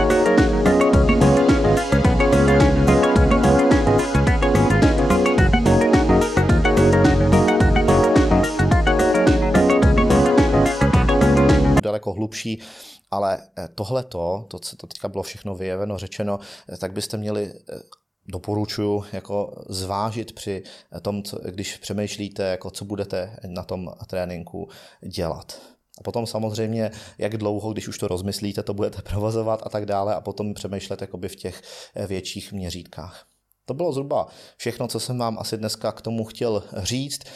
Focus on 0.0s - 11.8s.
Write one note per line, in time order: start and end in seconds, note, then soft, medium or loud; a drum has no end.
0.00 0.22 A#3 medium
0.00 0.23 D#4 medium
0.00 0.62 D#4 medium
0.00 0.23 F#4 medium
0.00 0.23 G#4 medium
0.00 0.62 G#4 medium
0.00 0.62 A#4 medium
0.00 0.23 C#5 loud
0.10 0.22 F#4 medium
0.10 cross-stick medium
0.10 open hi-hat loud
0.10 high conga medium
0.10 cabasa medium
0.25 0.63 F#3 medium
0.25 0.63 A#3 medium
0.25 0.63 D#4 medium
0.25 0.63 G#4 medium
0.25 0.35 A#4 medium
0.25 0.63 C#5 medium
0.25 closed hi-hat medium
0.25 cabasa medium
0.38 0.46 F#4 loud
0.38 kick loud
0.38 snare loud
0.38 closed hi-hat medium
0.38 ride medium
0.38 cabasa soft
0.53 0.59 F#3 medium
0.65 1.18 B3 loud
0.65 1.18 C#4 medium
0.65 5.34 C#4 medium
0.65 1.18 F4 medium
0.65 0.70 F4 medium
0.65 1.18 G#4 medium
0.65 9.51 G#4 medium
0.65 5.34 B4 medium
0.65 1.18 D#5 loud
0.65 5.34 F5 medium
0.65 cross-stick medium
0.65 open hi-hat loud
0.65 low conga loud
0.65 cabasa medium
0.81 0.87 C#5 loud
0.81 closed hi-hat medium
0.81 cabasa medium
0.93 1.04 C#2 loud
0.93 1.01 C#4 medium
0.93 kick loud
0.93 closed hi-hat medium
0.93 ride medium
0.93 cabasa soft
1.09 1.13 C#5 loud
1.09 high conga loud
1.20 1.31 C#2 loud
1.20 1.29 C#3 medium
1.20 1.60 B3 medium
1.20 1.61 C#4 medium
1.20 1.61 F4 medium
1.20 1.61 G#4 medium
1.20 1.61 C#5 loud
1.20 open hi-hat loud
1.20 low conga medium
1.20 cabasa medium
1.37 1.41 F4 medium
1.37 closed hi-hat medium
1.37 cabasa soft
1.49 1.57 C#4 loud
1.49 kick loud
1.49 snare loud
1.49 closed hi-hat medium
1.49 ride medium
1.49 cabasa soft
1.64 1.73 G#1 medium
1.64 1.71 C#3 medium
1.64 1.74 B3 loud
1.64 1.75 C#4 medium
1.64 1.75 F4 medium
1.64 1.75 G#4 medium
1.64 1.75 D#5 loud
1.77 1.82 F4 medium
1.77 open hi-hat loud
1.77 cabasa medium
1.92 2.00 C#2 loud
1.92 1.96 C#4 medium
1.92 cross-stick medium
1.92 closed hi-hat medium
1.92 cabasa medium
2.04 2.15 B1 loud
2.04 2.12 B3 medium
2.04 kick loud
2.04 closed hi-hat medium
2.04 ride medium
2.04 cabasa soft
2.19 2.44 B3 medium
2.19 2.45 C#4 medium
2.19 2.45 F4 medium
2.19 2.45 G#4 medium
2.19 2.24 C#5 loud
2.19 2.45 C#5 loud
2.19 closed hi-hat soft
2.32 2.95 C#2 medium
2.32 2.44 C#4 medium
2.32 cross-stick medium
2.32 open hi-hat loud
2.32 high conga medium
2.32 cabasa loud
2.47 2.85 B3 medium
2.47 2.85 C#4 medium
2.47 2.85 F4 medium
2.47 2.57 F4 medium
2.47 2.85 G#4 medium
2.47 2.85 C#5 medium
2.47 closed hi-hat medium
2.47 cabasa soft
2.60 2.68 C#4 loud
2.60 kick loud
2.60 snare loud
2.60 closed hi-hat medium
2.60 ride medium
2.60 cabasa soft
2.76 2.82 C#3 medium
2.87 3.40 B3 loud
2.87 3.40 C#4 medium
2.87 3.40 F4 medium
2.87 2.93 F4 medium
2.87 3.41 G#4 medium
2.87 3.41 D#5 loud
2.87 open hi-hat loud
2.87 low conga medium
2.87 cabasa loud
3.03 3.10 C#5 loud
3.03 closed hi-hat medium
3.03 cabasa medium
3.16 3.26 C#2 loud
3.16 3.24 C#4 medium
3.16 kick loud
3.16 closed hi-hat medium
3.16 ride medium
3.16 cabasa soft
3.31 3.35 C#5 loud
3.31 closed hi-hat soft
3.31 high conga medium
3.43 3.54 C#2 loud
3.43 3.51 C#3 medium
3.43 3.83 B3 medium
3.43 3.83 C#4 medium
3.43 3.83 F4 medium
3.43 3.83 G#4 medium
3.43 3.83 C#5 loud
3.43 open hi-hat loud
3.43 low conga medium
3.43 cabasa medium
3.59 3.63 F4 medium
3.59 closed hi-hat medium
3.59 cabasa medium
3.71 3.79 C#4 loud
3.71 kick loud
3.71 snare loud
3.71 closed hi-hat medium
3.71 ride medium
3.71 cabasa soft
3.86 3.95 G#1 medium
3.86 3.93 C#3 medium
3.86 3.97 B3 loud
3.86 3.97 C#4 medium
3.86 3.97 F4 medium
3.86 3.97 G#4 medium
3.86 3.97 D#5 loud
3.86 closed hi-hat soft
3.99 4.04 F4 medium
3.99 muted fingered electric bass stroke soft
3.99 open hi-hat loud
3.99 cabasa medium
4.15 4.23 C#2 loud
4.15 4.18 C#4 medium
4.15 closed hi-hat medium
4.15 cabasa medium
4.27 4.35 B3 medium
4.27 kick loud
4.27 closed hi-hat medium
4.27 ride medium
4.27 cabasa soft
4.42 4.67 B3 medium
4.42 4.67 C#4 medium
4.42 4.67 F4 medium
4.42 4.67 G#4 medium
4.42 4.46 C#5 loud
4.42 4.67 C#5 loud
4.42 muted fingered electric bass stroke soft
4.42 closed hi-hat soft
4.54 4.65 G#1 medium
4.54 4.66 C#4 medium
4.54 cross-stick medium
4.54 open hi-hat loud
4.54 high conga medium
4.54 cabasa medium
4.70 4.78 G#1 medium
4.70 4.79 F4 medium
4.70 closed hi-hat medium
4.70 cabasa medium
4.82 4.95 B3 medium
4.82 4.96 C#4 medium
4.82 4.90 C#4 loud
4.82 4.96 F4 medium
4.82 4.96 G#4 medium
4.82 4.96 D#5 medium
4.82 kick loud
4.82 snare loud
4.82 closed hi-hat medium
4.82 ride medium
4.82 cabasa soft
4.98 5.04 C#3 medium
4.98 5.37 B3 medium
4.98 5.37 C#4 medium
4.98 5.37 F4 medium
4.98 5.37 G#4 medium
4.98 5.37 C#5 medium
4.98 closed hi-hat soft
5.10 5.15 F4 medium
5.10 cross-stick medium
5.10 open hi-hat loud
5.10 low conga medium
5.10 cabasa loud
5.26 5.32 C#5 loud
5.26 closed hi-hat medium
5.26 cabasa medium
5.38 5.48 F#1 loud
5.38 9.51 D#4 medium
5.38 5.46 F#4 medium
5.38 9.51 A#4 medium
5.38 kick loud
5.38 closed hi-hat medium
5.38 ride medium
5.38 cabasa soft
5.53 5.57 F#5 loud
5.53 high conga loud
5.65 5.76 F#1 loud
5.65 5.73 F#3 medium
5.65 6.05 A#3 medium
5.65 6.05 D#4 medium
5.65 6.05 F#4 medium
5.65 6.06 G#4 medium
5.65 6.06 C#5 loud
5.65 open hi-hat loud
5.65 low conga medium
5.65 cabasa loud
5.81 5.85 A#4 medium
5.81 closed hi-hat medium
5.81 cabasa medium
5.93 6.01 F#4 loud
5.93 kick loud
5.93 snare loud
5.93 closed hi-hat medium
5.93 ride medium
5.93 cabasa soft
6.09 6.17 F#2 medium
6.09 6.15 F#3 medium
6.09 6.19 A#3 medium
6.09 6.19 D#4 medium
6.09 6.20 F#4 medium
6.09 6.20 G#4 medium
6.09 6.20 D#5 loud
6.21 6.26 A#4 medium
6.21 muted fingered electric bass stroke soft
6.21 open hi-hat loud
6.21 cabasa loud
6.37 6.45 F#1 loud
6.37 6.41 F#4 medium
6.37 cross-stick medium
6.37 closed hi-hat medium
6.37 cabasa medium
6.49 6.59 D#2 medium
6.49 6.57 F4 medium
6.49 kick loud
6.49 closed hi-hat medium
6.49 ride medium
6.49 cabasa soft
6.64 6.89 A#3 medium
6.64 6.89 D#4 medium
6.64 6.89 F#4 medium
6.64 6.90 G#4 medium
6.64 6.90 C#5 loud
6.64 6.68 F#5 loud
6.64 closed hi-hat soft
6.77 7.39 F#1 medium
6.77 6.89 F#4 medium
6.77 cross-stick medium
6.77 open hi-hat loud
6.77 high conga medium
6.77 cabasa loud
6.92 7.30 F#3 medium
6.92 7.30 A#3 medium
6.92 7.30 D#4 medium
6.92 7.30 G#4 medium
6.92 7.02 A#4 medium
6.92 7.30 C#5 medium
6.92 closed hi-hat medium
6.92 cabasa soft
7.04 7.13 F#4 loud
7.04 kick loud
7.04 snare loud
7.04 closed hi-hat medium
7.04 ride medium
7.04 cabasa soft
7.20 7.26 F#3 medium
7.32 7.85 A#3 loud
7.32 7.85 D#4 medium
7.32 7.85 F#4 medium
7.32 7.85 G#4 medium
7.32 7.37 A#4 medium
7.32 7.85 D#5 loud
7.32 open hi-hat loud
7.32 low conga loud
7.32 cabasa loud
7.48 7.54 F#5 loud
7.48 closed hi-hat medium
7.48 cabasa medium
7.60 7.70 F#1 loud
7.60 7.68 F#4 medium
7.60 kick loud
7.60 closed hi-hat medium
7.60 ride medium
7.60 cabasa soft
7.76 7.80 F#5 loud
7.76 high conga medium
7.88 7.98 F#1 loud
7.88 7.96 F#3 medium
7.88 8.27 A#3 medium
7.88 8.27 D#4 medium
7.88 8.28 F#4 medium
7.88 8.28 G#4 medium
7.88 8.28 C#5 loud
7.88 open hi-hat loud
7.88 low conga medium
7.88 cabasa loud
8.03 8.07 A#4 medium
8.03 closed hi-hat medium
8.03 cabasa medium
8.16 8.23 F#4 loud
8.16 kick loud
8.16 snare loud
8.16 closed hi-hat medium
8.16 ride medium
8.16 cabasa soft
8.31 8.39 F#2 medium
8.31 8.37 F#3 medium
8.31 8.41 A#3 medium
8.31 8.41 D#4 medium
8.31 8.41 F#4 medium
8.31 8.42 G#4 medium
8.31 8.42 D#5 loud
8.43 8.48 A#4 medium
8.43 muted fingered electric bass stroke soft
8.43 open hi-hat loud
8.43 cabasa loud
8.59 8.67 F#1 medium
8.59 8.63 F#4 medium
8.59 closed hi-hat medium
8.59 cabasa medium
8.71 8.79 F4 medium
8.71 kick loud
8.71 closed hi-hat medium
8.71 ride medium
8.71 cabasa soft
8.86 9.11 A#3 medium
8.86 9.11 D#4 medium
8.86 9.12 F#4 medium
8.86 9.12 G#4 medium
8.86 9.12 C#5 loud
8.86 8.91 F#5 loud
8.86 closed hi-hat soft
8.99 9.11 F#4 medium
8.99 cross-stick medium
8.99 open hi-hat loud
8.99 high conga medium
8.99 cabasa loud
9.14 9.52 F#3 medium
9.14 9.51 A#3 medium
9.14 9.52 D#4 medium
9.14 9.52 G#4 medium
9.14 9.24 A#4 medium
9.14 9.52 C#5 medium
9.14 closed hi-hat medium
9.14 cabasa soft
9.27 9.35 F#4 loud
9.27 kick loud
9.27 snare loud
9.27 closed hi-hat medium
9.27 ride medium
9.27 cabasa soft
9.42 9.48 F#3 medium
9.54 10.07 B3 loud
9.54 10.07 C#4 medium
9.54 11.80 C#4 medium
9.54 9.59 F4 medium
9.54 10.07 F4 medium
9.54 10.07 G#4 medium
9.54 11.80 G#4 medium
9.54 11.75 B4 medium
9.54 10.07 D#5 loud
9.54 cross-stick medium
9.54 open hi-hat loud
9.54 low conga loud
9.54 cabasa loud
9.70 9.76 C#5 loud
9.70 closed hi-hat medium
9.70 cabasa medium
9.82 9.93 C#2 loud
9.82 9.90 C#4 medium
9.82 kick loud
9.82 closed hi-hat medium
9.82 ride medium
9.82 cabasa soft
9.98 10.01 C#5 loud
9.98 high conga loud
10.10 10.20 C#2 loud
10.10 10.18 C#3 medium
10.10 10.49 B3 loud
10.10 10.50 C#4 medium
10.10 10.50 F4 medium
10.10 10.50 G#4 medium
10.10 10.50 C#5 loud
10.10 open hi-hat loud
10.10 low conga medium
10.10 cabasa loud
10.26 10.29 F4 medium
10.26 closed hi-hat medium
10.26 cabasa soft
10.38 10.46 C#4 loud
10.38 kick loud
10.38 snare loud
10.38 closed hi-hat medium
10.38 ride medium
10.38 cabasa soft
10.53 10.62 G#1 medium
10.53 10.59 C#3 medium
10.53 10.63 B3 loud
10.53 10.63 C#4 medium
10.53 10.64 F4 medium
10.53 10.64 G#4 medium
10.53 10.64 D#5 loud
10.66 10.70 F4 medium
10.66 muted fingered electric bass stroke soft
10.66 open hi-hat loud
10.66 cabasa medium
10.81 10.89 C#2 loud
10.81 10.85 C#4 medium
10.81 cross-stick medium
10.81 closed hi-hat medium
10.81 cabasa medium
10.93 11.04 B1 medium
10.93 11.01 B3 medium
10.93 kick loud
10.93 closed hi-hat medium
10.93 ride medium
10.93 cabasa soft
11.08 11.33 B3 loud
11.08 11.33 C#4 medium
11.08 11.34 F4 medium
11.08 11.34 G#4 medium
11.08 11.13 C#5 loud
11.08 11.34 C#5 loud
11.08 closed hi-hat soft
11.21 11.80 C#2 medium
11.21 11.33 C#4 medium
11.21 cross-stick medium
11.21 open hi-hat loud
11.21 high conga medium
11.21 cabasa medium
11.36 11.73 B3 medium
11.36 11.74 C#4 medium
11.36 11.74 F4 medium
11.36 11.46 F4 medium
11.36 11.74 G#4 medium
11.36 11.74 C#5 medium
11.36 closed hi-hat medium
11.36 cabasa soft
11.49 11.57 C#4 loud
11.49 kick loud
11.49 snare loud
11.49 closed hi-hat medium
11.49 ride medium
11.49 cabasa soft
11.65 11.71 C#3 medium
11.76 11.80 B3 loud
11.76 11.80 C#4 medium
11.76 11.80 F4 medium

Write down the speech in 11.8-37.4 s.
daleko hlubší, ale tohle to, to, co to teďka bylo všechno vyjeveno, řečeno, tak byste měli doporučuji jako zvážit při tom, co, když přemýšlíte, jako co budete na tom tréninku dělat. A potom samozřejmě, jak dlouho, když už to rozmyslíte, to budete provozovat a tak dále a potom přemýšlet jakoby v těch větších měřítkách. To bylo zhruba všechno, co jsem vám asi dneska k tomu chtěl říct.